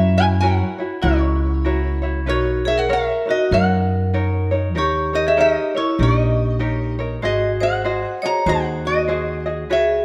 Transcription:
0.00 0.60 F#2 loud
0.00 0.17 E4 medium
0.00 0.18 F#4 medium
0.00 0.17 A#4 medium
0.00 0.16 C#5 medium
0.00 0.16 E5 loud
0.17 0.42 E4 medium
0.17 0.41 F#4 soft
0.17 0.41 C#5 medium
0.17 0.24 G#5 loud
0.41 0.78 E4 medium
0.41 0.79 F#4 medium
0.41 0.78 A#4 medium
0.41 0.77 C#5 medium
0.41 1.05 F#5 medium
0.78 1.03 E4 medium
0.78 1.02 F#4 soft
0.78 1.02 C#5 medium
1.02 2.27 C#2 medium
1.02 1.98 E4 medium
1.02 1.64 E4 medium
1.02 1.65 F#4 medium
1.02 1.64 A#4 medium
1.02 1.99 C#5 medium
1.02 1.66 C#5 medium
1.65 2.02 E4 medium
1.65 2.03 F#4 medium
1.65 2.01 A#4 medium
1.65 2.01 C#5 medium
2.02 2.27 E4 medium
2.02 2.27 F#4 soft
2.02 2.26 C#5 medium
2.26 3.08 B1 loud
2.26 2.65 D#4 medium
2.26 2.62 F#4 medium
2.26 2.65 A#4 medium
2.26 2.65 B4 medium
2.26 2.64 C#5 medium
2.26 2.67 C#5 medium
2.65 2.90 D#4 soft
2.65 2.76 G#4 medium
2.65 2.88 A#4 soft
2.65 2.89 C#5 medium
2.65 2.78 E5 medium
2.78 2.89 A#4 medium
2.78 2.90 F#5 medium
2.89 3.26 A#4 medium
2.89 3.27 A#4 medium
2.89 3.24 C#5 medium
2.89 3.30 E5 loud
3.26 3.50 D#4 soft
3.26 3.50 F#4 medium
3.26 3.51 A#4 medium
3.26 3.50 C#5 soft
3.30 3.53 D#5 medium
3.51 4.75 F#2 medium
3.51 4.13 D#4 medium
3.51 4.14 A#4 medium
3.51 4.47 A#4 medium
3.51 4.14 C#5 medium
3.51 4.48 F#5 medium
4.14 4.51 D#4 medium
4.14 4.51 A#4 medium
4.14 4.50 C#5 medium
4.51 4.74 D#4 soft
4.51 4.74 A#4 medium
4.51 4.75 C#5 medium
4.75 5.55 D#2 loud
4.75 5.13 D#4 medium
4.75 5.13 G4 medium
4.75 5.11 G4 medium
4.75 5.13 A#4 medium
4.75 5.12 C#5 medium
4.75 5.15 C#5 medium
5.13 5.36 D#4 soft
5.13 5.25 G4 medium
5.13 5.36 A#4 soft
5.13 5.37 C#5 medium
5.13 5.26 D#5 loud
5.27 5.38 G#4 medium
5.27 5.38 E5 medium
5.37 5.75 D#4 medium
5.37 5.74 G4 medium
5.37 5.76 G4 medium
5.37 5.75 A#4 medium
5.37 5.73 C#5 medium
5.37 5.77 D#5 loud
5.75 5.98 E4 medium
5.75 5.98 A#4 medium
5.75 5.98 C#5 medium
5.75 6.00 C#5 medium
5.99 7.23 A#1 medium
5.99 6.60 D#4 medium
5.99 6.58 G4 medium
5.99 6.95 G4 medium
5.99 6.59 A#4 medium
5.99 6.59 C#5 medium
5.99 6.96 D#5 medium
6.59 6.98 D#4 medium
6.59 6.98 G4 medium
6.59 6.98 A#4 medium
6.59 6.97 C#5 medium
6.99 7.22 D#4 medium
6.99 7.23 A#4 medium
6.99 7.22 C#5 medium
7.22 8.03 G#1 loud
7.22 7.57 F#4 medium
7.22 7.60 F#4 medium
7.22 7.61 G#4 medium
7.22 7.60 C5 medium
7.22 7.60 D#5 medium
7.22 7.62 D#5 medium
7.61 7.84 F#4 soft
7.61 7.84 G#4 soft
7.61 8.18 C5 medium
7.61 7.84 D#5 medium
7.61 8.25 F#5 loud
7.84 8.23 F#4 medium
7.84 8.23 G#4 medium
7.84 8.22 C5 medium
7.84 8.22 D#5 medium
8.22 8.46 F#4 soft
8.22 8.47 G#4 soft
8.22 8.44 C#5 medium
8.22 8.46 D#5 medium
8.22 8.48 A#5 loud
8.46 9.69 D#2 loud
8.46 9.08 F#4 medium
8.46 9.09 G#4 medium
8.46 9.06 C5 medium
8.46 8.82 C5 medium
8.46 9.08 D#5 medium
8.46 8.87 F#5 loud
8.85 9.42 F#4 medium
8.85 9.43 D#5 medium
9.08 9.46 F#4 medium
9.08 9.45 G#4 medium
9.08 9.46 C5 medium
9.08 9.44 D#5 medium
9.46 9.69 F#4 soft
9.46 9.69 G#4 medium
9.46 9.70 D#5 medium
9.69 10.04 C#2 medium
9.69 10.04 F#4 medium
9.69 10.04 G#4 medium
9.69 10.04 B4 medium
9.69 10.04 C#5 medium
9.69 10.04 E5 medium

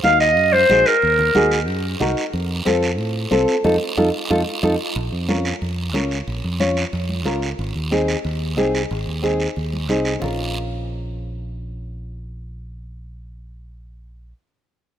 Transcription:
0.04 0.37 D#2 medium
0.04 0.27 D#4 medium
0.04 0.27 F#4 medium
0.04 0.27 A#4 medium
0.04 0.19 F5 medium
0.04 high conga medium
0.04 short guiro medium
0.20 0.54 D#5 loud
0.20 short guiro medium
0.37 0.63 F#2 medium
0.37 long guiro medium
0.53 0.88 C5 loud
0.53 high conga medium
0.69 0.83 A#1 medium
0.69 0.93 D#4 medium
0.69 0.93 F#4 medium
0.69 0.93 G#4 medium
0.69 high conga medium
0.69 short guiro medium
0.86 1.52 A#4 medium
0.86 short guiro medium
1.02 1.29 D#2 medium
1.02 long guiro medium
1.19 low conga medium
1.35 1.68 D#2 medium
1.35 1.58 D#4 medium
1.35 1.58 F#4 medium
1.35 1.58 G#4 loud
1.35 high conga medium
1.35 short guiro medium
1.51 short guiro medium
1.68 1.94 F#2 loud
1.68 long guiro medium
2.00 2.14 C2 medium
2.00 2.23 D#4 medium
2.00 2.24 F#4 medium
2.00 2.24 A#4 medium
2.00 high conga medium
2.00 low conga medium
2.00 short guiro medium
2.17 short guiro medium
2.33 2.60 F2 loud
2.33 long guiro medium
2.65 2.99 F2 medium
2.65 2.89 C4 medium
2.65 2.89 F4 medium
2.65 2.89 A4 medium
2.65 high conga medium
2.65 short guiro medium
2.83 short guiro medium
2.98 3.25 A2 loud
2.98 long guiro medium
3.31 3.45 C2 medium
3.31 3.54 C4 medium
3.31 3.54 F4 medium
3.31 3.55 A4 medium
3.31 high conga medium
3.31 short guiro medium
3.48 short guiro medium
3.64 3.77 F2 loud
3.64 3.75 D#4 medium
3.64 3.75 F4 medium
3.64 3.75 A4 medium
3.64 high conga loud
3.64 long guiro medium
3.97 4.10 F2 loud
3.97 4.08 D#4 medium
3.97 4.08 F4 medium
3.97 4.08 A4 medium
3.97 high conga loud
3.97 long guiro medium
4.30 4.43 F2 medium
4.30 4.41 D#4 medium
4.30 4.41 F4 loud
4.30 4.41 A4 medium
4.30 high conga medium
4.30 long guiro loud
4.63 4.75 F2 loud
4.63 4.74 D#4 medium
4.63 4.73 F4 loud
4.63 4.74 A4 medium
4.63 high conga medium
4.63 long guiro medium
4.96 5.09 A#1 loud
4.96 long guiro medium
5.12 5.52 F2 medium
5.28 5.52 C#4 medium
5.28 5.52 F4 medium
5.28 5.52 A#4 medium
5.28 high conga medium
5.28 short guiro medium
5.45 short guiro medium
5.62 5.95 F2 medium
5.62 long guiro medium
5.94 6.21 C#2 medium
5.94 6.17 C#4 medium
5.94 6.17 F4 medium
5.94 6.17 A#4 medium
5.94 high conga medium
5.94 short guiro medium
6.11 short guiro medium
6.28 6.41 A#1 medium
6.28 long guiro medium
6.44 6.83 F2 medium
6.60 6.83 C#4 medium
6.60 6.83 F4 medium
6.60 6.83 C#5 medium
6.60 high conga medium
6.60 short guiro medium
6.77 short guiro medium
6.93 7.26 F2 loud
6.93 long guiro medium
7.09 high conga medium
7.25 7.52 C#2 medium
7.25 7.48 C#4 medium
7.25 7.49 F4 medium
7.25 7.49 A#4 medium
7.25 high conga medium
7.25 short guiro medium
7.42 short guiro medium
7.59 7.72 G#1 loud
7.59 long guiro medium
7.75 8.15 D#2 medium
7.91 8.14 C4 medium
7.91 8.15 D#4 medium
7.91 8.15 G#4 medium
7.91 high conga medium
7.91 short guiro medium
8.08 short guiro medium
8.25 8.58 D#2 medium
8.25 long guiro medium
8.57 8.84 C2 medium
8.57 8.80 C4 medium
8.57 8.80 D#4 medium
8.57 8.80 G#4 medium
8.57 high conga medium
8.57 short guiro medium
8.75 short guiro medium
8.91 9.04 G#1 loud
8.91 long guiro medium
9.07 9.46 D#2 medium
9.22 9.46 C4 medium
9.22 9.46 D#4 medium
9.22 9.46 G#4 medium
9.22 high conga medium
9.22 short guiro medium
9.40 short guiro medium
9.56 9.89 D#2 medium
9.56 long guiro medium
9.73 high conga medium
9.89 10.16 C2 medium
9.89 10.12 C4 medium
9.89 10.12 D#4 medium
9.89 10.12 G#4 medium
9.89 high conga medium
9.89 short guiro medium
10.05 short guiro medium
10.19 14.32 A#1 medium
10.19 14.30 C#4 medium
10.19 14.31 F4 medium
10.19 low conga medium
10.19 long guiro medium
10.23 14.32 A#4 medium

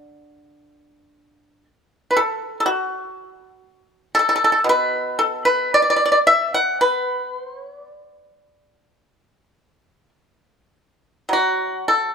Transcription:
0.00 1.66 D3 soft
0.00 1.65 D5 medium
2.11 2.16 B4 soft
2.17 2.57 A4 medium
2.60 2.65 A4 soft
2.66 4.11 F#4 medium
4.15 4.18 A4 medium
4.19 4.27 A4 soft
4.29 4.34 A4 medium
4.36 4.43 A4 medium
4.44 4.51 A4 medium
4.52 4.58 A4 soft
4.64 7.86 B2 medium
4.69 5.17 B4 medium
5.19 5.44 A4 medium
5.45 5.70 B4 medium
5.74 5.80 D5 medium
5.82 5.88 D5 soft
5.90 5.95 D5 medium
5.96 6.03 D5 soft
6.06 6.11 D5 medium
6.12 6.18 D5 medium
6.27 6.52 E5 medium
6.54 6.79 F#5 medium
6.81 7.32 B4 medium
7.32 7.58 C5 medium
7.58 7.83 C#5 medium
7.83 10.09 D5 medium
11.29 12.15 F#3 soft
11.33 11.84 F#4 medium
11.88 12.15 A4 medium

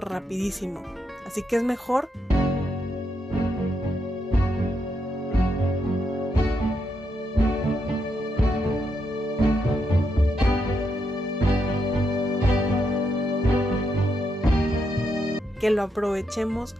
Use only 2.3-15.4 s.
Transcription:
2.30 2.54 F#1 medium
2.30 2.54 F#2 medium
2.30 3.02 F#2 medium
2.30 6.31 C#3 medium
2.30 6.31 F#3 medium
2.30 2.53 A#3 medium
2.30 6.32 A#3 medium
2.30 2.53 F#4 medium
2.30 6.32 F#4 medium
2.30 6.32 C#5 medium
2.30 taiko medium
2.55 2.64 F#1 soft
2.55 2.63 F#2 soft
2.55 2.64 A#3 soft
3.32 3.40 F#1 medium
3.32 3.40 F#2 medium
3.32 3.55 A#3 medium
3.32 3.55 F#4 soft
3.32 taiko medium
3.57 3.66 F#1 soft
3.57 3.65 F#2 soft
3.57 3.66 A#3 soft
3.82 3.90 F#1 soft
3.82 3.92 F#2 soft
3.82 3.90 A#3 soft
3.82 3.91 C#4 soft
4.33 4.41 F#1 medium
4.33 4.41 F#2 medium
4.33 4.56 A#3 medium
4.33 4.57 F#4 medium
4.33 taiko medium
4.58 4.66 F#1 soft
4.58 4.66 F#2 soft
4.58 4.66 A#3 soft
4.58 4.68 A#3 soft
5.33 5.42 F#1 medium
5.33 5.42 F#2 medium
5.33 5.57 A#3 medium
5.33 5.58 F#4 medium
5.33 taiko medium
5.59 5.67 F#1 soft
5.59 5.68 F#2 soft
5.59 5.68 A#3 soft
5.83 5.92 F#1 soft
5.83 5.93 F#2 soft
5.83 5.94 A#3 soft
5.83 5.91 C#4 soft
6.35 6.43 D2 medium
6.35 6.44 D2 medium
6.35 10.24 D3 medium
6.35 10.24 F#3 medium
6.35 6.59 A3 medium
6.35 10.37 A3 medium
6.35 6.59 F#4 medium
6.35 10.38 A4 medium
6.35 10.37 D5 medium
6.35 taiko medium
6.60 6.68 D2 soft
6.60 6.69 D2 soft
6.60 6.68 A3 soft
6.60 6.69 A3 soft
7.36 7.44 D2 medium
7.36 7.45 D2 medium
7.36 7.62 A3 medium
7.36 7.61 F#4 medium
7.36 taiko medium
7.62 7.70 D2 medium
7.62 7.71 D2 medium
7.62 7.71 A3 medium
7.62 7.72 A3 soft
7.87 7.95 D2 soft
7.87 7.96 D2 medium
7.87 7.97 A3 medium
7.87 7.96 D4 medium
8.38 8.46 D2 medium
8.38 8.47 D2 medium
8.38 8.62 A3 medium
8.38 8.62 F#4 medium
8.38 taiko loud
8.64 8.72 D2 medium
8.64 8.73 D2 medium
8.64 8.72 A3 soft
8.64 8.73 A3 soft
9.39 9.47 D2 medium
9.39 9.48 D2 medium
9.39 9.64 A3 medium
9.39 9.64 F#4 medium
9.39 taiko medium
9.65 9.73 D2 medium
9.65 9.73 A3 medium
9.65 9.76 A3 medium
9.65 taiko mid medium
9.89 9.99 D2 medium
9.89 10.01 A3 medium
9.89 9.97 D4 medium
9.89 taiko low-mid medium
10.16 taiko low medium
10.40 10.49 G1 medium
10.40 10.49 G2 medium
10.40 14.43 D3 medium
10.40 14.43 G3 medium
10.40 14.30 B3 medium
10.40 10.66 B3 medium
10.40 10.64 G4 medium
10.40 14.30 G4 medium
10.40 14.43 D5 medium
10.40 taiko loud
10.67 10.75 G1 medium
10.67 10.75 G2 medium
10.67 10.76 B3 medium
10.67 10.77 B3 soft
11.42 11.51 G1 medium
11.42 11.50 G2 medium
11.42 11.67 B3 medium
11.42 11.67 G4 medium
11.42 taiko medium
11.67 11.76 G1 medium
11.67 11.76 G2 medium
11.67 11.75 B3 medium
11.67 11.78 B3 medium
11.92 12.02 G1 medium
11.92 12.00 G2 medium
11.92 12.02 B3 medium
11.92 12.01 D4 medium
12.42 12.53 G1 medium
12.42 12.50 G2 medium
12.42 12.68 B3 medium
12.42 12.67 G4 medium
12.42 taiko loud
12.69 12.77 G1 medium
12.69 12.77 G2 medium
12.69 12.77 B3 medium
12.69 12.78 B3 medium
13.44 13.53 G1 medium
13.44 13.52 G2 medium
13.44 13.70 B3 medium
13.44 13.69 G4 medium
13.44 taiko medium
13.70 13.79 G1 medium
13.70 13.78 G2 medium
13.70 13.79 B3 medium
13.95 14.03 G1 medium
13.95 14.03 G2 medium
13.95 14.04 B3 medium
13.95 14.04 D4 medium
14.45 14.53 D#2 medium
14.45 14.54 D#2 medium
14.45 15.39 D#3 medium
14.45 15.39 G3 medium
14.45 15.39 A#3 medium
14.45 14.71 A#3 medium
14.45 14.70 G4 medium
14.45 15.39 G4 medium
14.45 15.39 D#5 medium
14.45 taiko loud
14.71 14.79 D#2 soft
14.71 14.81 A#3 medium
14.97 taiko mid soft

